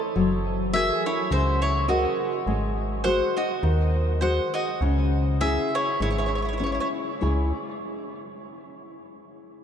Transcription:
0.16 0.91 F#1 medium
0.16 0.72 F#3 medium
0.73 1.20 F#4 soft
0.73 1.20 G#4 soft
0.73 1.04 G#4 medium
0.73 1.20 A#4 medium
0.73 1.03 E5 loud
1.06 1.30 E4 medium
1.06 1.30 C#5 medium
1.30 2.06 C#2 medium
1.30 1.87 C#3 medium
1.30 1.61 F#4 medium
1.30 1.61 C5 medium
1.62 1.87 E4 medium
1.62 1.87 C#5 medium
1.88 2.35 F#4 soft
1.88 2.31 F#4 medium
1.88 2.35 G#4 soft
1.88 2.35 A#4 medium
1.88 2.30 D#5 medium
2.46 3.23 G#1 medium
2.46 3.04 G#3 medium
3.04 3.52 F#4 medium
3.04 3.52 G#4 medium
3.04 3.34 C5 medium
3.04 3.52 C5 medium
3.04 3.34 F#5 medium
3.37 3.62 F#4 medium
3.37 3.62 D#5 medium
3.63 4.40 D#2 medium
3.63 4.20 D#3 medium
4.21 4.69 F#4 soft
4.21 4.69 G#4 soft
4.21 4.52 C5 medium
4.21 4.70 C5 medium
4.21 4.55 F#5 loud
4.54 4.80 F#4 medium
4.54 4.79 D#5 medium
4.81 5.58 C#2 medium
4.81 5.39 C#3 medium
5.41 5.88 C#4 soft
5.41 5.89 E4 soft
5.41 5.71 G#4 medium
5.41 5.89 G#4 medium
5.41 5.74 E5 loud
5.75 5.99 E4 medium
5.75 5.99 C#5 medium
6.00 6.80 G#1 medium
6.00 6.59 G#3 medium
6.00 6.09 E4 medium
6.00 6.09 C#5 medium
6.11 6.18 E4 soft
6.11 6.17 C#5 soft
6.18 6.26 E4 soft
6.18 6.25 C#5 medium
6.26 6.34 E4 soft
6.26 6.33 C#5 soft
6.35 6.42 E4 soft
6.35 6.41 C#5 soft
6.42 6.49 E4 soft
6.42 6.47 C#5 soft
6.49 6.54 C#5 soft
6.53 6.57 E4 soft
6.58 7.09 C#4 soft
6.58 6.64 E4 soft
6.58 7.10 E4 soft
6.58 7.10 G#4 soft
6.58 6.62 C#5 soft
6.64 6.72 E4 soft
6.64 6.70 C#5 soft
6.72 6.80 E4 soft
6.72 6.79 C#5 soft
6.80 6.88 E4 medium
6.80 6.87 C#5 medium
7.21 7.53 C#2 medium
7.21 7.52 C#3 soft
7.21 7.51 G#3 soft
7.21 7.51 E4 soft
7.21 7.52 C#5 medium
7.21 7.52 G#5 soft

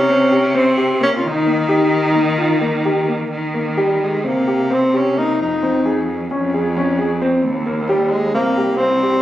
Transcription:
0.00 1.24 C3 medium
0.00 0.58 C#4 loud
0.09 0.27 C4 medium
0.32 0.50 G4 medium
0.55 0.73 C4 medium
0.55 1.01 C4 medium
0.77 0.95 G4 medium
1.01 1.19 A#3 medium
1.01 1.09 C#4 medium
1.17 1.29 F4 medium
1.23 3.28 D#3 medium
1.27 2.87 D#4 medium
1.46 1.65 A#3 medium
1.69 2.05 G4 medium
2.15 2.33 A#3 medium
2.38 2.57 F4 medium
2.61 2.80 A#3 medium
2.85 3.04 G4 medium
3.08 3.27 A#3 medium
3.32 4.26 D#3 medium
3.54 3.73 A#3 medium
3.77 4.00 G3 medium
3.77 4.14 G4 medium
4.03 4.28 G#3 medium
4.24 5.41 C3 medium
4.24 4.75 A#3 medium
4.24 4.42 C4 medium
4.48 4.66 G4 medium
4.70 4.88 C4 medium
4.70 4.97 C4 medium
4.94 5.20 C#4 medium
4.94 5.12 G4 medium
5.17 5.34 A#3 medium
5.17 5.40 D#4 medium
5.39 6.30 F2 medium
5.39 6.05 D#4 medium
5.63 5.80 C4 medium
5.86 6.21 G#4 medium
6.30 7.45 F2 medium
6.30 6.49 C#4 medium
6.54 6.72 G#4 medium
6.77 6.94 C#4 medium
6.99 7.16 G#4 medium
7.22 7.39 C4 medium
7.44 8.36 D#2 medium
7.66 7.84 A#3 medium
7.89 8.11 G3 medium
7.89 8.25 G4 medium
8.10 8.33 G#3 medium
8.34 9.21 C2 medium
8.34 8.79 A#3 medium
8.34 8.52 C4 medium
8.57 8.75 G4 medium
8.77 9.21 C4 loud
8.77 8.98 C4 medium
9.03 9.21 G4 medium

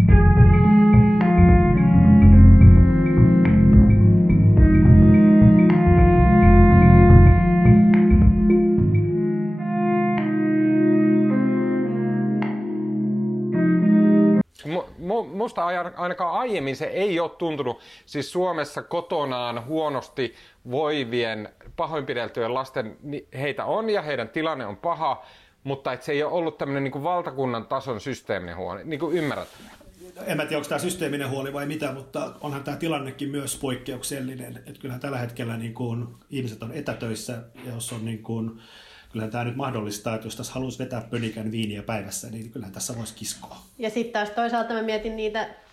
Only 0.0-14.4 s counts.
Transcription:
0.08 0.30 F1 medium
0.08 0.18 D#3 medium
0.08 9.02 D#3 medium
0.08 9.02 G#3 medium
0.08 9.02 D#4 medium
0.08 9.02 F4 medium
0.08 0.35 G#4 loud
0.08 kick loud
0.08 claves medium
0.08 shaker soft
0.37 0.48 F1 medium
0.37 0.52 F3 medium
0.37 1.22 G#4 loud
0.37 cajon bass medium
0.37 shaker medium
0.53 cajon slap medium
0.53 claves medium
0.53 shaker soft
0.64 0.80 G#3 medium
0.64 shaker soft
0.93 cajon bass medium
0.93 claves medium
0.93 shaker medium
1.10 shaker soft
1.21 1.36 F3 medium
1.21 1.76 F4 loud
1.21 finger snap medium
1.21 shaker soft
1.37 1.45 F2 medium
1.37 claves medium
1.48 1.58 D#3 medium
1.48 kick loud
1.48 cajon slap medium
1.48 shaker medium
1.65 1.73 C2 medium
1.65 shaker soft
1.77 1.92 F3 medium
1.77 2.34 C#4 loud
1.77 claves medium
1.77 shaker soft
1.93 2.11 F1 medium
2.05 2.20 G#3 medium
2.05 cajon slap soft
2.05 shaker medium
2.21 2.55 F1 loud
2.21 claves medium
2.21 shaker soft
2.33 4.29 C4 medium
2.33 shaker soft
2.61 2.72 F1 loud
2.61 2.77 F3 medium
2.61 cajon bass medium
2.61 claves medium
2.61 shaker medium
2.77 kick medium
2.77 cajon slap medium
2.77 shaker soft
2.89 2.98 D#3 medium
2.89 shaker soft
3.06 claves medium
3.17 3.33 F3 medium
3.17 cajon bass medium
3.17 shaker medium
3.34 shaker soft
3.45 3.72 F1 medium
3.45 3.61 G#3 medium
3.45 finger snap medium
3.45 claves medium
3.45 shaker soft
3.73 3.84 G#1 loud
3.73 kick loud
3.73 cajon slap medium
3.73 shaker medium
3.89 3.98 G#1 medium
3.89 claves medium
3.89 shaker soft
4.01 4.17 F3 medium
4.01 shaker soft
4.29 4.41 G#1 medium
4.29 4.39 D#3 medium
4.29 claves medium
4.29 shaker medium
4.47 shaker soft
4.57 4.78 F1 medium
4.57 4.73 F3 medium
4.57 4.83 D#4 medium
4.57 kick loud
4.57 shaker soft
4.74 claves medium
4.85 4.97 F1 loud
4.85 5.01 G#3 medium
4.85 5.71 D#4 loud
4.85 cajon bass medium
4.85 shaker medium
5.02 cajon slap medium
5.02 shaker soft
5.14 claves medium
5.14 shaker soft
5.41 5.57 F3 medium
5.41 cajon bass medium
5.41 shaker medium
5.59 claves medium
5.59 shaker soft
5.69 5.79 D#3 medium
5.69 8.50 F4 loud
5.69 finger snap medium
5.86 5.94 F2 loud
5.97 6.13 F3 medium
5.97 kick loud
5.97 cajon slap medium
5.97 claves medium
5.97 shaker medium
6.14 6.22 C2 medium
6.14 shaker soft
6.26 6.41 G#3 medium
6.26 shaker soft
6.42 6.60 F1 medium
6.42 claves medium
6.53 cajon slap soft
6.53 shaker medium
6.70 7.04 F1 loud
6.70 shaker soft
6.82 6.97 F3 medium
6.82 claves medium
6.82 shaker soft
7.10 7.21 F1 loud
7.10 7.19 D#3 medium
7.10 cajon bass medium
7.10 shaker medium
7.26 kick medium
7.26 cajon slap medium
7.26 claves medium
7.26 shaker soft
7.38 7.53 F3 medium
7.38 shaker soft
7.65 7.81 G#3 medium
7.65 cajon bass medium
7.65 claves medium
7.65 shaker medium
7.83 shaker soft
7.94 finger snap medium
7.94 shaker soft
8.10 8.18 D#2 medium
8.10 claves medium
8.22 kick medium
8.22 cajon slap medium
8.22 shaker medium
8.38 8.45 G#3 medium
8.38 shaker soft
8.50 8.59 F4 loud
8.50 claves medium
8.50 shaker soft
8.78 8.89 G#1 medium
8.78 8.94 D#3 medium
8.78 shaker medium
8.95 claves medium
8.95 shaker soft
9.05 14.41 C3 medium
9.05 9.58 G#3 medium
9.05 14.41 G#3 medium
9.05 14.41 D#4 medium
9.05 13.50 F4 medium
9.62 10.19 F4 loud
10.18 11.32 D#4 loud
10.18 finger snap medium
11.30 11.86 C4 medium
11.86 12.39 A#3 medium
12.42 finger snap medium
13.54 13.70 F3 medium
13.54 13.80 D#4 loud
13.54 14.41 G4 medium
13.82 13.98 G#3 medium
13.82 14.34 D#4 medium
14.38 14.41 F3 medium
14.38 14.41 C4 loud

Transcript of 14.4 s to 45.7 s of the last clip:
Musta ainakaan aiemmin se ei ole tuntunut, siis Suomessa kotonaan huonosti voivien, pahoinpideltyjen lasten, heitä on ja heidän tilanne on paha, mutta että se ei ole ollut tämmöinen niin valtakunnan tason systeeminen huoli. Niin kuin ymmärrät? En mä tiedä, onko tämä systeeminen huoli vai mitä, mutta onhan tämä tilannekin myös poikkeuksellinen. Että kyllähän tällä hetkellä niin kuin ihmiset on etätöissä ja jos on niin kuin, kyllähän tämä nyt mahdollistaa, että jos tässä haluaisi vetää pönikän viiniä päivässä, niin kyllähän tässä voisi kiskoa. Ja sitten taas toisaalta mä mietin niitä